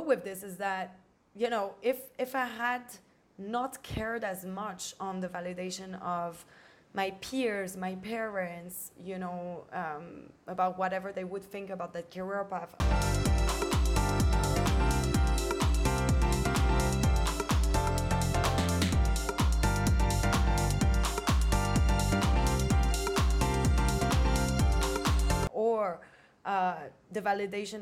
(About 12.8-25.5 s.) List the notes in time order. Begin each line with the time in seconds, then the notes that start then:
Already playing: D4 F4 G4 C5 E5 E6
12.91 G1 G3 F4 G4 A#4 D5 A5
13.02 open hi-hat
13.15 closed hi-hat
13.25 G3 F4 G4 A#4 D5 G5, kick, closed hi-hat
13.38 closed hi-hat
13.49 clap, open hi-hat
13.62 cross-stick, closed hi-hat
13.72 kick, clap, closed hi-hat
13.85 closed hi-hat
13.96 G1 G3 F4 G4 A#4 D5 A5, open hi-hat
14.09 closed hi-hat
14.20 kick, closed hi-hat
14.32 G1 G3 F4 G4 A#4 D5 A5, closed hi-hat
14.44 open hi-hat
14.56 G1 G3 F4 G4 A#4 D5 F5, closed hi-hat
14.67 G2 C4 F4 G4 A#4 D5 G5, kick, clap, closed hi-hat
14.80 C2 C4 F4 G4 A#4 C5 A5
14.91 open hi-hat
15.04 closed hi-hat
15.14 C2 C4 F4 G4 A#4 C5 G5, kick, closed hi-hat
15.27 closed hi-hat
15.38 open hi-hat
15.51 cross-stick, closed hi-hat
15.61 kick, clap, closed hi-hat
15.74 closed hi-hat
15.85 C2 C4 F4 G4 A#4 C5 A5, open hi-hat
15.98 closed hi-hat
16.09 kick, closed hi-hat
16.22 C2 C4 F4 G4 A#4 C5 A5, closed hi-hat
16.32 open hi-hat
16.45 C2 C4 F4 G4 A#4 C5 F5, closed hi-hat
16.56 C4 F4 G4 A#4 C5 G5, kick, clap, closed hi-hat
16.69 C2 C4 F4 G4 A#4 C5 A5
16.80 open hi-hat
16.93 closed hi-hat
17.03 F1 F3 F4 A4 C5 D5 G5, kick, closed hi-hat
17.16 closed hi-hat
17.27 clap, open hi-hat
17.40 cross-stick, closed hi-hat
17.47 E5, kick, clap, closed hi-hat
17.63 closed hi-hat
17.74 F1 F3 F4 A4 C5 D5 A5, open hi-hat
17.87 cross-stick, closed hi-hat
17.98 closed hi-hat
18.11 F1 F3 F4 A4 C5 D5 A5, closed hi-hat
18.22 open hi-hat
18.34 F1 F3 F4 A4 C5 D5 F5, closed hi-hat
18.45 F1 F3 F4 A4 C5 D5 G5, clap, closed hi-hat
18.58 F2 F3 F4 A4 C5 D5 A5, snare, closed hi-hat
18.69 open hi-hat
18.82 snare, closed hi-hat
18.92 G1 G3 D4 F4 G4 A#4 D5 F5 G5 F6, kick, closed hi-hat
19.05 closed hi-hat
19.16 G4, open hi-hat
19.29 cross-stick, closed hi-hat
19.39 kick, clap, closed hi-hat
19.52 closed hi-hat
19.63 G1 G3 F4 G4 A#4 D5 A5, open hi-hat
19.76 closed hi-hat
19.87 kick, closed hi-hat
20.00 G1 G3 F4 G4 A#4 D5 A5, closed hi-hat
20.10 open hi-hat
20.23 G1 G3 F4 G4 A#4 D5 F5, closed hi-hat
20.34 G1 G3 F4 G4 A#4 D5 G5, kick, clap, closed hi-hat
20.47 G1 G3 F4 G4 A#4 D5 A5
20.58 open hi-hat
20.70 closed hi-hat
20.81 G3 F4 G4 A#4 D5 G5, kick, closed hi-hat
20.94 closed hi-hat
21.04 clap, open hi-hat
21.18 cross-stick, closed hi-hat
21.28 kick, clap, closed hi-hat
21.41 closed hi-hat
21.52 G1 G3 F4 G4 A#4 D5 A5, open hi-hat
21.65 closed hi-hat
21.76 kick, closed hi-hat
21.88 G1 G3 F4 G4 A#4 D5 A5, closed hi-hat
21.99 open hi-hat
22.12 G2 G3 F4 G4 A#4 D5 F5, closed hi-hat
22.23 G2 C4 F4 G4 A#4 D5 G5, kick, clap, closed hi-hat
22.36 C2 C4 F4 G4 A#4 C5 A5
22.47 open hi-hat
22.60 closed hi-hat
22.70 C2 C4 F4 G4 A#4 C5 G5, kick, closed hi-hat
22.83 C5, closed hi-hat
22.94 open hi-hat
23.07 cross-stick, closed hi-hat
23.17 kick, clap, closed hi-hat
23.30 closed hi-hat
23.41 C2 C4 F4 G4 A#4 C5 A5, open hi-hat
23.54 closed hi-hat
23.65 kick, closed hi-hat
23.77 C2 C4 F4 G4 A#4 C5 A5, closed hi-hat
23.88 open hi-hat
24.01 C2 C4 F4 G4 A#4 C5 F5, closed hi-hat
24.12 C4 F4 G4 A#4 C5 G5, kick, clap, closed hi-hat
24.25 C2 C4 F4 G4 A#4 C5 A5
24.36 open hi-hat
24.49 closed hi-hat
24.59 F1 F3 F4 A4 C5 D5 G5, kick, closed hi-hat
24.72 closed hi-hat
24.82 clap, open hi-hat
24.96 cross-stick, closed hi-hat
25.06 kick, clap, closed hi-hat
25.19 closed hi-hat
25.30 F1 F3 F4 A4 C5 D5 A5, open hi-hat
25.43 cross-stick, closed hi-hat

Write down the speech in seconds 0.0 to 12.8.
with this is that you know if if i had not cared as much on the validation of my peers, my parents, you know, um, about whatever they would think about that career path,